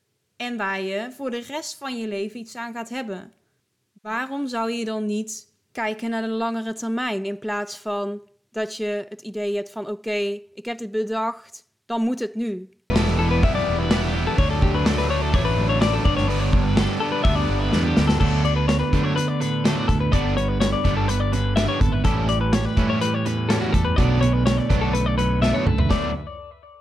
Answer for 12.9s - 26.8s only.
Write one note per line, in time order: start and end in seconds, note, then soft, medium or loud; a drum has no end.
12.90 13.43 E1 loud
12.95 13.41 E3 medium
12.95 13.21 G3 medium
12.95 13.19 B3 medium
12.95 13.18 E4 medium
12.95 13.18 A4 medium
12.95 snare loud
12.95 open hi-hat medium
13.08 snare soft
13.19 13.42 G3 medium
13.19 13.43 B3 medium
13.19 13.44 E4 medium
13.19 13.30 A4 medium
13.31 13.43 B4 medium
13.43 13.63 B1 loud
13.43 13.89 E3 medium
13.43 13.90 G3 medium
13.43 13.91 B3 medium
13.43 13.92 E4 medium
13.43 13.55 E5 medium
13.43 kick loud
13.43 open hi-hat medium
13.55 13.79 D5 medium
13.68 14.27 E1 medium
13.79 14.02 B4 medium
13.90 14.36 E3 medium
13.90 14.15 G3 loud
13.90 14.14 B3 loud
13.90 14.12 E4 loud
13.90 snare loud
13.90 open hi-hat medium
14.02 14.26 G4 medium
14.13 14.38 G3 medium
14.13 14.37 B3 medium
14.13 14.36 E4 medium
14.27 14.38 A4 medium
14.37 15.36 D2 loud
14.37 14.84 D3 medium
14.37 14.86 F#3 loud
14.37 14.86 A3 loud
14.37 14.87 D4 loud
14.37 14.50 C#5 loud
14.37 kick loud
14.37 open hi-hat medium
14.51 14.62 A4 medium
14.62 14.74 G4 medium
14.62 kick medium
14.75 14.86 B4 medium
14.85 15.31 D3 medium
14.85 15.11 F#3 medium
14.85 15.09 A3 medium
14.85 15.08 D4 medium
14.85 14.98 A4 medium
14.85 snare loud
14.85 open hi-hat medium
14.98 15.10 B4 medium
14.98 snare soft
15.08 15.33 F#3 medium
15.08 15.33 A3 medium
15.08 15.34 D4 medium
15.08 15.22 C#5 medium
15.22 15.34 A4 medium
15.32 15.54 A1 medium
15.32 15.79 D3 medium
15.32 15.80 F#3 medium
15.32 15.80 A3 medium
15.32 15.82 D4 medium
15.32 15.45 C#5 medium
15.32 kick loud
15.32 open hi-hat medium
15.45 15.69 B4 medium
15.58 15.98 A1 medium
15.69 15.81 C#5 medium
15.80 16.03 D3 loud
15.80 16.05 F#3 loud
15.80 16.04 A3 loud
15.80 16.04 D4 loud
15.80 15.93 D5 medium
15.80 snare loud
15.80 open hi-hat medium
15.93 16.05 A4 medium
16.04 16.86 G1 medium
16.04 16.27 G2 medium
16.04 16.28 D3 medium
16.04 16.28 G3 medium
16.04 16.29 B3 medium
16.04 16.29 D4 medium
16.04 16.16 D5 medium
16.04 kick loud
16.16 16.28 C#5 medium
16.16 snare soft
16.28 17.00 G2 medium
16.28 16.74 D3 loud
16.28 16.75 G3 loud
16.28 16.76 B3 loud
16.28 16.77 D4 loud
16.28 16.40 B4 loud
16.28 open hi-hat medium
16.40 16.64 C#5 medium
16.53 kick medium
16.64 16.76 B4 medium
16.76 17.22 D3 medium
16.76 17.01 G3 medium
16.76 17.00 B3 medium
16.76 16.99 D4 medium
16.76 16.99 A4 medium
16.76 snare loud
16.76 open hi-hat medium
17.00 17.23 G3 medium
17.00 17.24 B3 medium
17.00 17.25 D4 medium
17.00 17.11 A4 medium
17.12 17.23 B4 medium
17.23 17.45 D2 medium
17.23 17.71 D3 medium
17.23 17.71 G3 medium
17.23 17.72 B3 medium
17.23 17.72 D4 medium
17.23 17.35 E5 medium
17.23 kick loud
17.23 open hi-hat medium
17.35 17.59 D5 medium
17.49 17.69 G1 medium
17.59 17.83 B4 medium
17.71 17.95 E2 medium
17.71 18.19 G2 medium
17.71 18.18 D3 loud
17.71 17.97 G3 loud
17.71 17.96 B3 loud
17.71 17.94 D4 loud
17.71 snare medium
17.83 18.07 G4 medium
17.95 18.19 D2 medium
17.95 18.20 G3 medium
17.95 18.19 B3 medium
17.95 18.19 D4 medium
17.95 snare loud
18.08 18.19 A4 medium
18.08 snare loud
18.20 18.81 D2 loud
18.20 20.11 D2 medium
18.20 18.44 D3 medium
18.20 18.92 D3 medium
18.20 18.44 F#3 medium
18.20 18.43 A3 medium
18.20 18.69 B3 medium
18.20 18.43 D4 medium
18.20 18.46 D4 medium
18.20 18.44 A4 medium
18.20 kick loud
18.20 crash loud
18.24 20.12 F#4 medium
18.44 18.93 D4 medium
18.44 18.56 D5 medium
18.44 muted overdriven electric guitar stroke soft
18.44 closed hi-hat medium
18.56 18.68 B4 medium
18.68 19.17 B3 medium
18.68 18.79 C#5 medium
18.68 muted overdriven electric guitar stroke soft
18.68 snare loud
18.68 closed hi-hat medium
18.79 19.04 B4 medium
18.93 20.11 D3 medium
18.93 19.73 D3 medium
18.93 19.16 D3 medium
18.93 19.16 F#3 medium
18.93 19.17 A3 medium
18.93 19.17 D4 medium
18.93 19.40 D4 medium
18.93 kick medium
18.93 closed hi-hat medium
19.04 19.15 C#5 medium
19.16 19.89 B3 medium
19.16 19.28 B4 medium
19.16 muted overdriven electric guitar stroke soft
19.16 closed hi-hat medium
19.28 19.40 D5 medium
19.40 20.13 A2 medium
19.40 20.10 D4 medium
19.40 19.64 B4 medium
19.40 muted overdriven electric guitar stroke soft
19.40 closed hi-hat medium
19.64 19.89 D3 medium
19.64 19.88 F#3 loud
19.64 19.87 A3 medium
19.64 19.87 D4 medium
19.64 19.76 A4 medium
19.64 snare loud
19.64 closed hi-hat medium
19.76 19.88 F#4 medium
19.88 20.09 D2 medium
19.88 20.13 B3 medium
19.88 20.00 A4 medium
19.88 muted overdriven electric guitar stroke soft
19.88 kick medium
19.88 snare soft
19.88 closed hi-hat medium
20.00 20.12 B4 medium
20.11 20.73 G1 medium
20.11 22.02 G2 medium
20.11 20.36 D3 medium
20.11 20.84 D3 medium
20.11 20.36 G3 medium
20.11 20.36 B3 medium
20.11 20.61 B3 medium
20.11 20.37 C#4 soft
20.11 20.35 D4 medium
20.11 22.03 F#4 medium
20.11 20.36 D5 medium
20.11 kick loud
20.11 closed hi-hat medium
20.37 20.86 C#4 medium
20.37 20.48 C#5 medium
20.37 muted overdriven electric guitar stroke soft
20.37 closed hi-hat medium
20.48 20.60 B4 medium
20.60 21.10 B3 medium
20.60 20.72 C#5 medium
20.60 muted overdriven electric guitar stroke soft
20.60 snare loud
20.60 closed hi-hat medium
20.73 20.96 D5 medium
20.84 21.66 G1 loud
20.84 21.33 D3 medium
20.84 21.08 D3 medium
20.84 21.08 G3 medium
20.84 21.08 B3 medium
20.84 21.34 C#4 medium
20.84 21.08 D4 medium
20.84 kick medium
20.84 closed hi-hat medium
20.97 21.08 A4 medium
21.08 21.81 B3 medium
21.08 21.20 B4 medium
21.08 muted overdriven electric guitar stroke soft
21.08 closed hi-hat medium
21.20 21.32 D5 medium
21.32 22.03 D3 medium
21.32 22.07 C#4 medium
21.32 21.55 B4 medium
21.32 muted overdriven electric guitar stroke medium
21.32 closed hi-hat medium
21.56 21.80 D3 medium
21.56 21.80 G3 medium
21.56 21.80 B3 loud
21.56 21.79 D4 loud
21.56 21.68 E5 medium
21.56 snare loud
21.56 closed hi-hat loud
21.68 21.80 C#5 medium
21.80 22.01 G#1 loud
21.80 22.06 B3 medium
21.80 21.92 A4 medium
21.80 muted overdriven electric guitar stroke soft
21.80 kick medium
21.80 closed hi-hat medium
21.92 22.04 B4 medium
22.04 22.65 A1 loud
22.04 23.96 A2 medium
22.04 22.28 E3 medium
22.04 22.77 E3 medium
22.04 22.28 G3 medium
22.04 22.53 G3 medium
22.04 22.28 C#4 medium
22.04 22.29 C#4 medium
22.04 22.27 E4 medium
22.04 22.28 A4 medium
22.04 kick loud
22.04 closed hi-hat loud
22.08 23.96 G4 medium
22.28 22.78 C#4 medium
22.28 22.40 D5 medium
22.28 muted overdriven electric guitar stroke soft
22.28 closed hi-hat medium
22.41 22.53 B4 medium
22.53 23.01 G3 medium
22.53 22.65 C#5 medium
22.53 muted overdriven electric guitar stroke soft
22.53 snare loud
22.53 closed hi-hat loud
22.65 22.89 B4 medium
22.77 23.58 A2 medium
22.77 23.95 E3 medium
22.77 23.00 E3 medium
22.77 23.00 G3 medium
22.77 23.01 C#4 loud
22.77 23.25 C#4 medium
22.77 23.01 E4 medium
22.77 kick medium
22.77 closed hi-hat medium
22.90 23.01 C#5 medium
23.01 23.73 G3 medium
23.01 23.14 B4 medium
23.01 muted overdriven electric guitar stroke soft
23.01 closed hi-hat medium
23.14 23.25 C#5 medium
23.25 23.95 E2 medium
23.25 23.95 C#4 medium
23.25 23.50 B4 medium
23.25 muted overdriven electric guitar stroke medium
23.25 closed hi-hat medium
23.49 23.73 E3 medium
23.49 23.73 G3 medium
23.49 23.72 C#4 loud
23.49 23.73 E4 medium
23.49 23.60 A4 medium
23.49 snare loud
23.49 closed hi-hat medium
23.61 23.73 F#4 medium
23.73 23.94 E2 medium
23.73 23.98 G3 medium
23.73 23.85 A4 medium
23.73 muted overdriven electric guitar stroke soft
23.73 kick medium
23.73 snare soft
23.73 closed hi-hat medium
23.85 23.96 B4 medium
23.96 24.59 B1 medium
23.96 24.69 B2 medium
23.96 24.22 B2 medium
23.96 24.68 D3 medium
23.96 24.22 F#3 medium
23.96 24.45 A3 medium
23.96 24.21 B3 medium
23.96 24.21 C#4 medium
23.96 24.21 D4 medium
23.96 25.91 D4 medium
23.96 24.20 D5 medium
23.96 kick loud
23.96 closed hi-hat medium
24.21 24.69 C#4 medium
24.21 24.33 C#5 medium
24.21 muted overdriven electric guitar stroke medium
24.21 closed hi-hat medium
24.33 24.45 B4 medium
24.46 24.93 A3 medium
24.46 24.57 C#5 medium
24.46 muted overdriven electric guitar stroke soft
24.46 snare loud
24.46 closed hi-hat medium
24.57 24.82 D5 medium
24.69 25.51 B1 loud
24.69 24.93 B2 medium
24.69 25.90 D3 medium
24.69 24.93 F#3 medium
24.69 24.93 B3 medium
24.69 25.17 C#4 medium
24.69 24.94 D4 medium
24.69 kick medium
24.69 closed hi-hat medium
24.81 24.94 A4 medium
24.93 25.65 A3 medium
24.93 25.06 B4 medium
24.93 muted overdriven electric guitar stroke soft
24.93 closed hi-hat medium
25.06 25.17 D5 medium
25.18 25.88 F#2 medium
25.18 25.88 C#4 medium
25.18 25.42 B4 medium
25.18 muted overdriven electric guitar stroke soft
25.18 closed hi-hat medium
25.42 25.66 B2 medium
25.42 25.66 F#3 medium
25.42 25.66 B3 loud
25.42 25.65 D4 loud
25.42 25.54 E5 medium
25.42 snare medium
25.54 25.66 C#5 medium
25.66 25.87 C#2 loud
25.66 25.87 A3 medium
25.66 25.79 A4 medium
25.66 muted overdriven electric guitar stroke medium
25.66 mid tom medium
25.78 25.91 B4 medium
25.78 floor tom medium
25.90 26.12 D2 medium
25.90 26.13 D2 medium
25.90 26.10 D3 medium
25.90 26.12 D3 medium
25.90 26.10 F#3 medium
25.90 26.10 A3 loud
25.90 26.13 B3 medium
25.90 26.10 D4 loud
25.90 26.13 D4 medium
25.90 26.13 F#4 medium
25.90 26.13 D5 medium
25.90 kick medium
25.90 snare medium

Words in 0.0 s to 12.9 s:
en waar je voor de rest van je leven iets aan gaat hebben. Waarom zou je dan niet kijken naar de langere termijn in plaats van dat je het idee hebt van oké, ik heb dit bedacht, dan moet het nu.